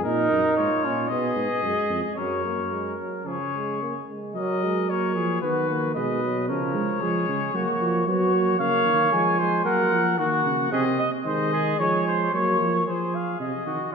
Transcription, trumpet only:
0.04 0.56 A#4 medium
0.57 1.09 C#5 medium
1.08 2.15 D#5 medium
2.16 2.95 C#5 medium
3.25 4.03 C#5 medium
4.35 4.91 D#5 medium
4.90 5.41 C#5 medium
5.42 5.94 B4 medium
5.95 6.47 D#5 medium
6.49 8.03 C#5 medium
8.07 8.58 C#5 medium
8.59 9.11 F5 medium
9.12 9.64 G#5 medium
9.66 10.18 F#5 medium
10.19 10.71 F#5 medium
10.72 11.06 D#5 medium
11.25 11.81 D#5 medium
11.80 12.33 C#5 medium
12.34 12.86 C#5 medium
12.87 13.17 C5 medium
13.15 13.40 F5 medium
13.41 13.92 D#5 medium

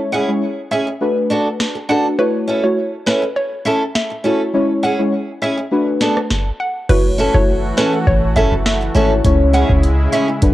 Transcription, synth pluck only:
0.13 0.24 F#5 medium
0.72 0.82 E5 medium
1.89 2.00 F#5 medium
2.19 2.30 B4 loud
2.64 2.84 C#5 medium
3.07 3.27 B4 medium
3.36 3.47 C#5 medium
3.66 3.77 E5 medium
3.95 4.37 E5 medium
4.83 4.94 F#5 medium
5.42 5.53 E5 medium
6.60 6.71 F#5 medium
6.89 7.00 B4 loud
7.34 7.55 C#5 medium
7.78 7.98 B4 medium
8.07 8.18 C#5 medium
8.36 8.47 E5 medium
8.66 9.08 E5 medium
9.54 9.65 F#5 medium
10.13 10.24 E5 medium

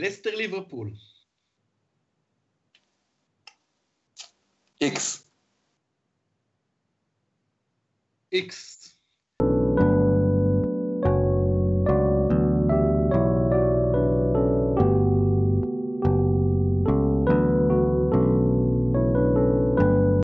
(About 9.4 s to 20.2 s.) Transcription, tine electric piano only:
9.40 9.80 E3 soft
9.40 9.78 F#3 soft
9.40 9.79 A3 medium
9.40 9.79 B3 soft
9.40 9.80 C#4 medium
9.40 9.80 D4 medium
9.40 9.80 E4 medium
9.40 9.80 F#4 medium
9.40 9.80 A4 medium
9.40 9.78 B4 medium
9.40 9.80 C#5 medium
9.78 12.24 F#3 medium
9.78 12.25 A3 soft
9.78 12.25 B3 medium
9.78 11.00 D4 medium
9.78 11.07 B4 medium
11.03 11.84 F#4 medium
11.03 11.89 C#5 medium
11.86 12.67 F#4 medium
11.86 12.66 D5 medium
12.29 12.84 E3 medium
12.29 12.84 F#3 soft
12.29 12.85 B3 medium
12.69 13.10 G4 medium
12.69 13.08 E5 medium
13.11 13.51 E4 medium
13.11 13.54 C#5 medium
13.52 13.93 F#4 medium
13.52 13.96 D5 medium
13.94 14.34 D4 medium
13.94 14.33 B4 medium
14.35 14.56 C#4 medium
14.35 14.54 A4 medium
14.77 15.34 A3 soft
14.77 16.00 B3 medium
14.77 15.33 F#4 medium
14.77 16.01 G4 medium
16.02 16.83 B3 soft
16.02 16.82 G4 medium
16.86 17.26 C#4 medium
16.86 17.25 A4 medium
17.27 19.74 E3 soft
17.27 19.74 F#3 soft
17.27 19.74 B3 medium
17.27 17.67 D4 medium
17.27 17.71 B4 loud
17.70 18.10 A3 medium
17.70 18.13 F#4 medium
18.12 18.92 C#4 medium
18.12 18.91 A4 medium
18.95 19.15 E4 medium
18.95 19.14 C#5 medium
19.15 19.36 D4 medium
19.15 19.37 B4 medium
19.36 19.76 C#4 medium
19.36 19.75 A4 medium
19.78 20.23 F#3 medium
19.78 20.23 A3 soft
19.78 20.23 B3 medium
19.78 20.23 D4 medium
19.78 20.23 B4 medium

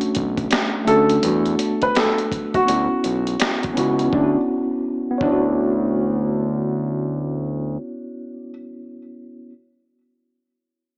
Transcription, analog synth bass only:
0.02 0.07 B1 soft
0.17 0.48 B1 loud
0.87 1.19 D2 loud
1.24 1.56 E2 loud
2.68 2.88 D2 loud
2.91 2.96 B1 soft
3.04 3.36 B1 loud
3.77 4.09 C#2 loud
4.13 4.36 D2 loud
5.21 7.78 D2 loud

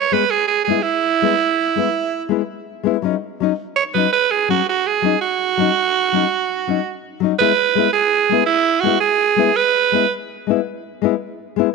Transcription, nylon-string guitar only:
0.12 0.22 G#3 medium
0.12 0.23 B3 medium
0.12 muted nylon-string guitar stroke medium
0.67 0.78 G#3 medium
0.67 0.79 B3 medium
0.67 0.79 E4 medium
1.22 1.32 G#3 medium
1.22 1.33 B3 medium
1.22 1.34 E4 medium
1.75 1.86 G#3 medium
1.75 1.87 B3 medium
1.75 1.88 E4 medium
2.29 2.40 G#3 medium
2.29 2.41 B3 medium
2.29 2.42 E4 medium
2.83 2.95 G#3 medium
2.83 2.96 B3 medium
2.83 2.96 E4 medium
3.02 3.13 F#3 medium
3.02 3.15 C#4 medium
3.02 3.15 D#4 medium
3.40 3.51 F#3 medium
3.40 3.51 C#4 medium
3.40 3.52 D#4 medium
3.94 4.05 F#3 medium
3.94 4.06 C#4 medium
3.94 4.07 D#4 medium
4.49 4.59 F#3 medium
4.49 4.60 C#4 medium
4.49 muted nylon-string guitar stroke medium
5.02 5.13 F#3 medium
5.02 5.15 C#4 medium
5.02 5.15 D#4 medium
5.57 5.68 F#3 medium
5.57 5.70 C#4 medium
5.57 5.70 D#4 medium
6.12 6.23 F#3 medium
6.12 6.24 C#4 medium
6.12 6.25 D#4 medium
6.67 6.78 F#3 medium
6.67 6.78 C#4 medium
6.67 6.79 D#4 medium
7.20 7.32 F#3 medium
7.20 7.33 C#4 medium
7.20 7.33 D#4 medium
7.40 7.51 G#3 medium
7.40 7.51 B3 medium
7.40 7.51 E4 medium
7.75 7.86 G#3 medium
7.75 7.88 B3 medium
7.75 7.88 E4 medium
8.29 8.41 G#3 medium
8.29 8.42 B3 medium
8.29 8.42 E4 medium
8.83 8.95 G#3 medium
8.83 8.95 B3 medium
8.83 8.96 E4 medium
9.36 9.48 G#3 medium
9.36 9.49 B3 medium
9.36 9.50 E4 medium
9.92 10.03 G#3 medium
9.92 10.04 B3 medium
9.92 10.05 E4 medium
10.47 10.58 G#3 medium
10.47 10.59 B3 medium
10.47 10.60 E4 medium
11.02 11.13 G#3 medium
11.02 11.14 B3 medium
11.02 11.14 E4 medium
11.56 11.67 G#3 medium
11.56 11.68 B3 medium
11.56 11.69 E4 medium

